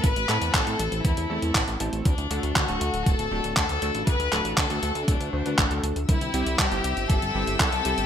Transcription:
<<
  \new Staff \with { instrumentName = "String section" } { \time 4/4 \key d \mixolydian \tempo 4 = 119 r1 | r1 | r1 | <c' e'' g'' e'''>1 | }
  \new Staff \with { instrumentName = "Violin section" } { \time 4/4 \key d \mixolydian b'4 a'4 e'4. r8 | d'4 fis'4 a'4 a'4 | b'4 a'4 d'4. r8 | e'4 g'4 a'4 a'4 | }
  \new Staff \with { instrumentName = "Electric grand piano" } { \time 4/4 \key d \mixolydian r8 <a c' e' a'>8. <a c' e' a'>16 <a c' e' a'>4 <a c' e' a'>8 r8 <a c' e' a'>8 | r8 <a d' fis' a'>8. <a d' fis' a'>16 <a d' fis' a'>4 <a d' fis' a'>8 r8 <a d' fis' a'>8 | r8 <a d' fis' a'>8. <a d' fis' a'>16 <a d' fis' a'>4 <a d' fis' c''>16 <a d' fis' b'>16 r16 <a d' fis' a'>16 <a d' fis' a'>16 r16 | r8 <g c' e' g'>8. <g c' e' g'>16 <g c' e' g'>4 <g c' e' g'>8 r8 <g c' e' g'>8 | }
  \new Staff \with { instrumentName = "Analog synth bass" } { \clef bass \time 4/4 \key d \mixolydian a,,16 a,,16 a,16 e,16 a,,16 a,,16 a,,16 a,,16 e,16 e,16 e,16 e,16 a,,16 a,,16 a,,16 a,,16 | d,16 d,16 d,16 d,16 d,16 d,,16 d,16 d,,16 d,,16 d,,16 d,,16 d,,16 d,16 d,16 d,16 a,,16 | d,16 d,16 d,,16 a,,16 d,16 d,16 d,16 d,16 d,,16 d,16 d,16 d,16 a,,16 d,16 d,16 d,16 | c,16 c,16 c,16 c,16 c,16 g,,16 c,16 g,,16 g,,16 g,,16 g,,16 g,,16 c,16 c,16 c,16 g,,16 | }
  \new DrumStaff \with { instrumentName = "Drums" } \drummode { \time 4/4 <hh bd>16 hh16 <hc hh>16 hh16 <hc hh bd>16 hh16 hh16 hh16 <hh bd>16 hh8 hh16 <hc hh bd>16 hh16 hh16 hh16 | <hh bd>16 hh16 hh16 hh16 <hc hh bd>16 hh16 hh16 hh16 <hh bd>16 hh8 hh16 <hc hh bd>16 hh16 hh16 hh16 | <hh bd>16 hh16 <hc hh>16 hh16 <hc hh bd>16 hh16 hh16 hh16 <hh bd>16 hh8 hh16 <hc hh bd>16 hh16 hh16 hh16 | <hh bd tommh>16 hh16 hh16 hh16 <hc hh bd>16 hh16 hh16 hh16 <hh bd>16 hh8 hh16 <hc hh bd>16 hh16 hh16 hh16 | }
>>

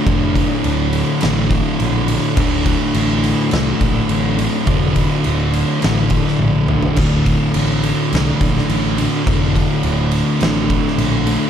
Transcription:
<<
  \new Staff \with { instrumentName = "Tonewheel organ" } { \time 4/4 \key c \dorian \tempo 4 = 104 <d a d'>1~ | <d a d'>1~ | <d a d'>1~ | <d a d'>1~ |
<d a d'>1 | }
  \new Staff \with { instrumentName = "Distorted electric guitar" } { \clef bass \time 4/4 \key c \dorian <d, a, d>2.~ <d, a, d>8 <d, a, d>8 | <d, a, d>2.~ <d, a, d>8 <d, a, d>8 | <d, a, d>2.~ <d, a, d>8 <d, a, d>8 | <d, a, d>2.~ <d, a, d>8 <d, a, d>8 |
<d, a, d>2.~ <d, a, d>8 <d, a, d>8 | }
  \new Staff \with { instrumentName = "Distorted electric guitar" } { \clef bass \time 4/4 \key c \dorian <d, a, d>2 <d, a, d>2 | <d, a, d>2 <d, a, d>2 | <d, a, d>2 <d, a, d>2 | <d, a, d>2 <d, a, d>2 |
<d, a, d>2 <d, a, d>2 | }
  \new Staff \with { instrumentName = "Picked electric bass" } { \clef bass \time 4/4 \key c \dorian f,,4 d,,4 a,,4 bes,,4 | d,,4 a,,4 c,8 bes,,8 a,,4 | f,,4 d,,4 a,,4 bes,,4 | d,,4 a,,4 c,8 bes,,8 a,,4 |
f,,4 d,,4 a,,4 bes,,4 | }
  \new DrumStaff \with { instrumentName = "Drums" } \drummode { \time 4/4 <bd cymr>8 <bd cymr>8 cymr8 cymr8 <cymr sn>8 <bd cymr>8 cymr8 cymr8 | <bd cymr>8 <bd cymr>8 cymr8 cymr8 <cymr sn>8 <bd cymr>8 cymr8 cymr8 | <bd cymr>8 <bd cymr>8 cymr8 cymr8 <cymr sn>8 <bd cymr>16 sn16 tommh8 toml16 tomfh16 | <cymc bd cymr>8 <bd cymr>8 cymr8 cymr8 <cymr sn>8 <bd cymr>16 sn16 cymr8 cymr8 |
<bd cymr>8 <bd cymr>8 cymr8 cymr8 <cymr sn>8 <bd cymr>16 sn16 cymr8 cymr8 | }
>>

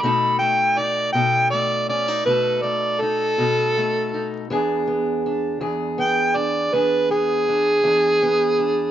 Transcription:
<<
  \new Staff \with { instrumentName = "Harmonica" } { \time 12/8 \key e \mixolydian \tempo 4. = 54 b''8 g''8 d''8 g''8 d''8 d''8 b'8 d''8 a'2 | r2 g''8 d''8 b'8 gis'2~ gis'8 | }
  \new Staff \with { instrumentName = "Steel-string acoustic guitar" } { \time 12/8 \key e \mixolydian << { <a dis' a'>8 a8 dis'8 a'8 a8 cis'16 dis'16 <a dis' a'>8 a8 dis'8 dis'8 a8 dis'8 | <b d' gis'>8 b8 d'8 gis'8 b8 d'8 <b d' gis'>8 b8 d'8 d'8 b8 d'8 | } \\ { b,4. b,4. b,4. b,4. | e,4. e,4. e,4. e,4. | } >> }
>>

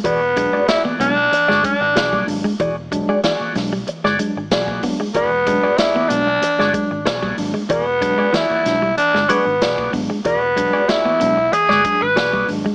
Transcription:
<<
  \new Staff \with { instrumentName = "Clean electric guitar" } { \time 4/4 \key e \mixolydian \tempo 4 = 94 <fis' gis' d''>16 r8 <fis' gis' d''>16 <fis' gis' d''>8 r8. <fis' gis' d''>16 r8 <fis' gis' d''>8 r8 | <fis' gis' d''>16 r8 <fis' gis' d''>16 <fis' gis' d''>8 r8. <fis' gis' d''>16 r8 <fis' gis' d''>8 r8 | <fis' gis' d''>16 r8 <fis' gis' d''>16 <fis' gis' d''>8 r8. <fis' gis' d''>16 r8 <fis' gis' d''>8 r8 | <fis' gis' d''>16 r8 <fis' gis' d''>16 <fis' gis' d''>8 r4 <fis' gis' d''>16 r16 <fis' gis' d''>8 r8 |
<fis' gis' d''>16 r8 <fis' gis' d''>16 <fis' gis' d''>8 r8. <fis' gis' d''>16 r8 <fis' gis' d''>8 r8 | }
  \new Staff \with { instrumentName = "Tenor saxophone" } { \time 4/4 \key e \mixolydian b4 e'8 d'4 d'4 r8 | r1 | b4 e'8 d'4. r4 | b4 e'4 d'8 b4 r8 |
b4 e'4 gis'8. b'8. r8 | }
  \new Staff \with { instrumentName = "Clean electric guitar" } { \clef bass \time 4/4 \key e \mixolydian e16 r16 gis16 r8 b16 b16 r8 gis16 gis16 r8 g16 r16 gis16 | e16 r8 gis16 e16 r8 g16 r16 gis16 gis16 r8. b16 gis16 | e16 r16 gis16 r8 b16 b16 r8 gis16 gis16 r8 g16 r16 gis16 | e16 r8 gis16 e16 r8 g16 r16 gis16 gis16 r8. b16 gis16 |
e16 r16 gis16 r8 b16 b16 r8 gis16 gis16 r8 g16 r16 gis16 | }
  \new Staff \with { instrumentName = "Tine electric piano" } { \clef bass \time 4/4 \key e \mixolydian e16 r16 <fis gis d'>16 <gis d'>16 <gis d'>16 e16 <fis gis d'>16 r16 e16 r16 <fis gis d'>16 <gis d'>16 e16 r16 <fis gis d'>16 <gis d'>16 | e16 r16 <fis gis d'>16 <gis d'>16 <gis d'>16 e16 <fis gis d'>16 r16 e16 r16 <fis gis d'>16 <gis d'>16 e16 r16 <fis gis d'>16 <gis d'>16 | e16 r16 <fis gis d'>16 <gis d'>16 <gis d'>16 e16 <fis gis d'>16 r16 e16 r16 <fis gis d'>16 <gis d'>16 e16 r16 <fis gis d'>16 <gis d'>16 | e16 r16 <fis gis d'>16 <gis d'>16 <gis d'>16 e16 <fis gis d'>16 r16 e16 r16 <fis gis d'>16 <gis d'>16 e16 r16 <fis gis d'>16 <gis d'>16 |
e16 r16 <fis gis d'>16 <gis d'>16 <gis d'>16 e16 <fis gis d'>16 r16 e16 r16 <fis gis d'>16 <gis d'>16 e16 r16 <fis gis d'>16 <gis d'>16 | }
  \new Staff \with { instrumentName = "Fingered electric bass" } { \clef bass \time 4/4 \key e \mixolydian e,,8. r8. b,,8 r16 g,,16 r16 gis,,16 b,,8 gis,,16 r16 | e,,8. r8. b,,8 r16 g,,16 r16 gis,,16 b,,8 r8 | e,,8. r8. b,,8 r16 g,,16 r16 gis,,16 b,,8 gis,,16 r16 | e,,8. r8. b,,8 r16 g,,16 r16 gis,,16 b,,8 gis,,16 r16 |
e,,8. r8. b,,8 r16 g,,16 r16 gis,,16 b,,8 gis,,16 r16 | }
  \new DrumStaff \with { instrumentName = "Drums" } \drummode { \time 4/4 <hh bd>8 <hh bd>8 <hh sn>8 hh8 hh16 sn16 <hh bd>8 <hh sn>16 bd16 hho8 | <hh bd>8 <hh bd>8 <hh sn>8 <hho sn>8 hh16 sn16 hh8 <hh sn>16 bd16 <hho bd>8 | <hh bd>8 <hh bd>8 <hh sn>8 hh8 hh16 sn16 <hh bd>8 <hh sn>16 bd16 hho8 | <hh bd>8 <hh bd>8 <hh sn>8 <hh sn>8 hh16 sn16 hh8 <hh sn>16 bd16 <hho bd>8 |
<hh bd>8 <hh bd>8 <hh sn>8 hh8 hh16 sn16 <hh bd>8 <hh sn>16 bd16 hho8 | }
>>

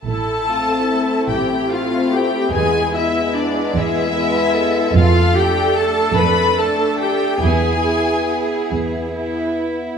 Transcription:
<<
  \new Staff \with { instrumentName = "Violin section" } { \time 6/8 \key a \minor \tempo 4. = 48 a''4. g''8 f''8 g''8 | gis''8 e''8 d''8 e''4. | f''8 g''8 a''8 b''8 a''8 g''8 | gis''4. r4. | }
  \new Staff \with { instrumentName = "Cello section" } { \time 6/8 \key a \minor e'8 f'8 e'2~ | e'4. gis'8 b'8 a'8~ | a'2. | gis'2~ gis'16 r8. | }
  \new Staff \with { instrumentName = "Viola section" } { \time 6/8 \key a \minor a'4. g'8 f'8 g'8 | gis'8 e'8 d'8 e'4. | f'8 g'8 a'8 b'8 a'8 g'8 | gis'4. r4. | }
  \new Staff \with { instrumentName = "Violin section" } { \time 6/8 \key a \minor r8 <a c'>4. <a c'>4 | <gis b>8 <gis b>4. <gis b>4 | r8 <a d'>4. <a d'>4 | <b e'>8 <b e'>4. <b e'>4 | }
  \new Staff \with { instrumentName = "Double bass section" } { \clef bass \time 6/8 \key a \minor a,,4. a,,4. | e,4. e,4. | f,4. f,4. | e,4. e,4. | }
>>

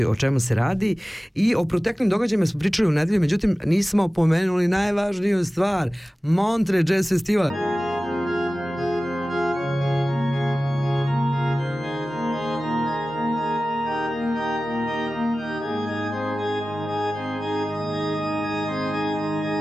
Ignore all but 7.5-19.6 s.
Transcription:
<<
  \new Staff \with { instrumentName = "Pipe organ" } { \time 4/4 \key aes \major \tempo 4 = 60 << { aes'2 des''4. bes'8 | c''4 bes'2~ bes'8 r8 | aes'2 ees''2 | } \\ { f,16 <f' aes'>16 c'16 <f' aes'>16 c16 <f' aes'>16 c'16 <f' aes'>16 des,16 <f' aes'>16 bes16 <f' aes'>16 aes,16 <f' aes'>16 bes16 <f' aes'>16 | ees,16 <ees' aes'>16 bes16 <ees' aes'>16 bes,16 <ees' aes'>16 bes16 <ees' aes'>16 ees,16 <ees' g'>16 bes16 <ees' g'>16 bes,16 <ees' g'>16 bes16 <ees' g'>16 | aes,16 <ees' aes'>16 c'16 <ees' aes'>16 ees16 <ees' aes'>16 c'16 <ees' aes'>16 ees,16 <ees' aes'>16 ees16 <ees' aes'>16 c'16 <ees' aes'>16 ees16 <ees' aes'>16 | } >> }
  \new Staff \with { instrumentName = "Pipe organ" } { \clef bass \time 4/4 \key aes \major f,,2 des,,2 | ees,,2 ees,,2 | aes,,2 ees,,2 | }
>>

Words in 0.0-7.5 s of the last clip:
o čemu se radi i o proteklim događajima smo pričali u nedelju, međutim nismo pomenuli najvažniju stvar, Montre Jazz Festival,